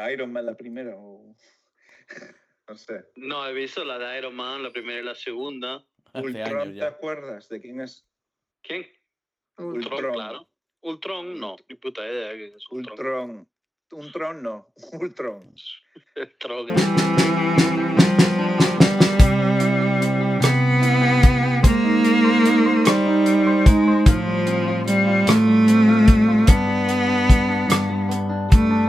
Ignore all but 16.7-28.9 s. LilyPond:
<<
  \new Staff \with { instrumentName = "Clean electric guitar" } { \time 6/8 \key c \major \tempo 4. = 49 <g g'>16 c'16 e'16 g'16 c'16 g'16 <g g'>16 b16 d'16 g'16 b16 g'16 | <c g'>16 c'16 e'16 g'16 c'16 g'16 <c g'>8 e'16 g'8 g'16 | <aes c''>16 ees'8 c''16 ees'16 c''16 c''16 ees'8 c''16 ees'16 c''16 | <a, f'>16 g16 c'16 f'16 g16 f'16 <a, f'>16 g16 c'16 f'16 g16 f'16 |
<g, d'>16 g16 b16 d'16 g16 d'16 <g, d'>16 g16 b16 d'16 g16 d'16 | }
  \new Staff \with { instrumentName = "Cello" } { \clef bass \time 6/8 \key c \major e4. f4 g8~ | g4. b4. | bes4. g4 aes8 | f4 g8 a4. |
b2 r8 a8 | }
  \new DrumStaff \with { instrumentName = "Drums" } \drummode { \time 6/8 sn16 sn16 sn8 sn8 sn16 sn8 sn16 sn16 sn16 | <hh bd>8 hh8 hh8 <hh ss>8 hh8 <hh bd>8 | <hh bd>8 hh8 hh8 <hh ss>8 hh8 <hh bd>8 | <hh bd>8 hh8 hh8 <hh ss>8 hh8 <hh bd>8 |
<hh bd>8 hh8 <hh bd>8 <hh ss>8 hh8 <hh bd>8 | }
>>